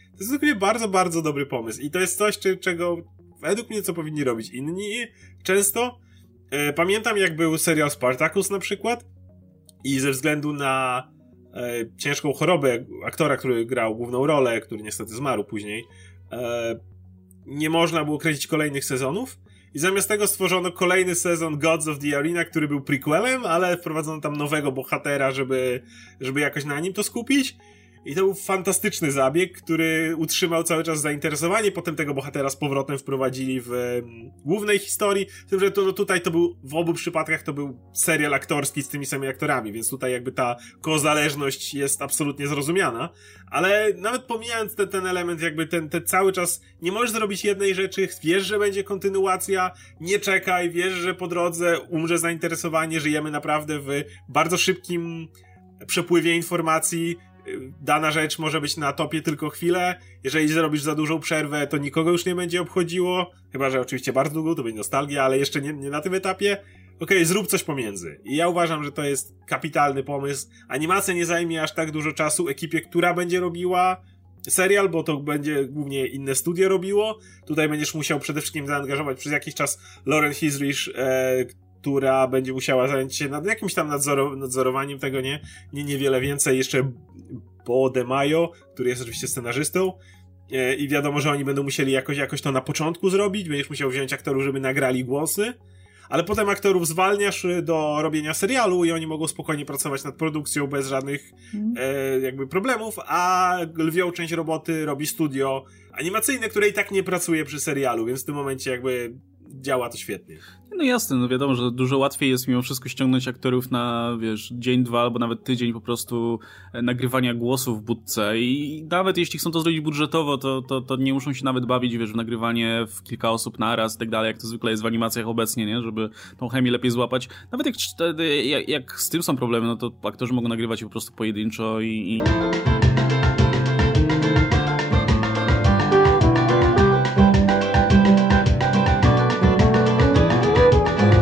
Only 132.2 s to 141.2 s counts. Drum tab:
HH |x-x-xxxxxxxxxxxx|xxx-x-x-x-x-x-x-|x-x-xxxxxxxxxxxx|xxx-x-x-x-x-x-x-|
SD |r-r-rr-r-r-r-r-r|r-r-rr-r-r-r-r-r|r-r-rr-r-r-r-r-r|r-r-rr-r-r-r-r-r|
BD |o--oo--oo--oo--o|o--oo--oo--oo--o|o--oo--oo--oo--o|o--oo--oo--oo--o|